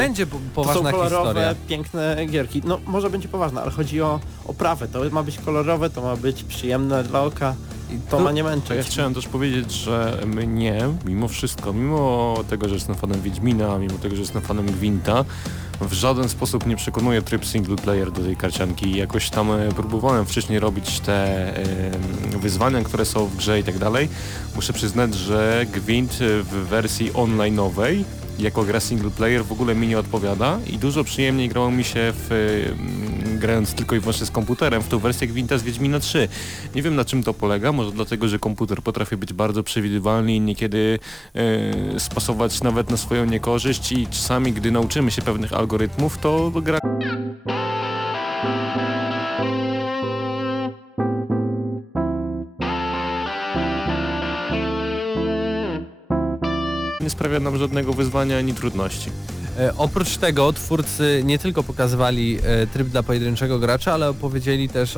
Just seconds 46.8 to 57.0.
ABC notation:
X:1
M:4/4
L:1/8
Q:"Swing 16ths" 1/4=94
K:Am
V:1 name="Lead electric guitar"
e z [CA] [CA] [EG] [EG] [G,E] [G,E] | C4 z4 | z2 [CA] [CA] [DG] [DG] [F,D] [F,D] | A,4 z2 d2 |]
V:2 name="Reed electric piano"
[A,,B,CG] z [A,,CGB]2 z [A,,B,CG] [A,,B,CG] z | [A,,CGB] z [A,,CGB]2 z [A,,B,CG] [A,,B,CG] z | [D,,F,CE] z [D,,F,CF]2 z [D,,F,CE] [D,,F,CE] z | [D,,F,CE] z [D,,F,CE]2 z [D,,F,CE] [D,,F,CE] z |]